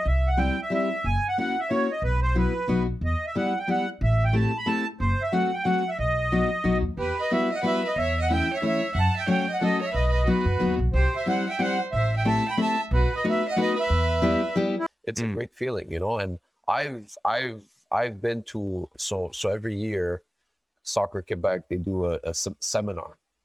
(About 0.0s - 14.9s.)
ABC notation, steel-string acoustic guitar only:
X:1
M:3/4
L:1/8
Q:1/4=182
K:Em
V:1 name="Steel-string acoustic guitar"
z2 [G,CEG] z [G,CEG] z | z2 [^A,^CEF] z [A,CEF] z | z2 [F,B,EF] z [F,B,^DF] z | z2 [G,B,EG] z [G,B,EG] z |
z2 [A,CEG] z [A,CEG] z | z2 [F,A,CF] z [F,A,CF] z | z2 [F,B,^DF] z [F,B,DF] z | z2 [G,B,EF] z [G,B,EF] z |
z2 [E,A,^CE] z [E,A,CE] z | z2 [F,A,^CF] z [F,A,CF] z | z2 [F,B,^DF] z [F,B,DF] z | z2 [G,CEG] z [G,CEG] z |
z2 [A,CEG] z [A,CEG] z | z2 [A,B,^DF] z [A,B,DF] z | z2 [G,B,EG] z [G,B,EG] z |]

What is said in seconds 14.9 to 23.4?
it's a Mm. great feeling you know and i've i've i've been to so so every year soccer quebec they do a, a sem- seminar